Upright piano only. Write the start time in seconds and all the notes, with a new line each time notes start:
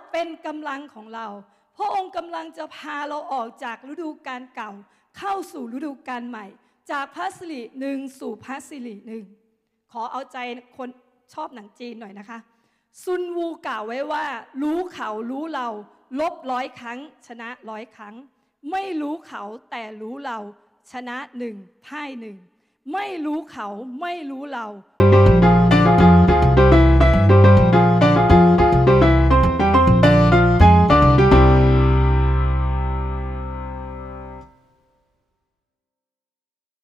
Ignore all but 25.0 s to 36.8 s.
25.00 G4 C5
25.12 G3 G4 C5
25.42 F3 F4 G#4
25.71 D3 D4 D5
25.85 F3 F4 G#4
26.00 F3 F4 G#4
26.28 F3 F4 G#4
26.57 G3 G4 C5
26.71 E3 E4 E5
27.00 E3 E4 E5
27.29 G3 G4 C5
27.44 G3 G4 C5
27.73 F3 F4 G#4
28.01 D3 D4 D5
28.16 F3 F4 G#4
28.30 F3 F4 G#4
28.58 F3 F4 G#4
28.87 G3 G4 C5
29.01 E3 E4 E5
29.30 C4 C5 C6
29.59 G3 G4 G5
29.74 C4 C5 C6
30.03 D3 D4 D5
30.32 F3 F4 F5
30.60 G#3 G#4 G#5
30.90 D3 D4 D5
31.18 G3 G4 G5
31.31 C3 G3 C4 D4 E4 G4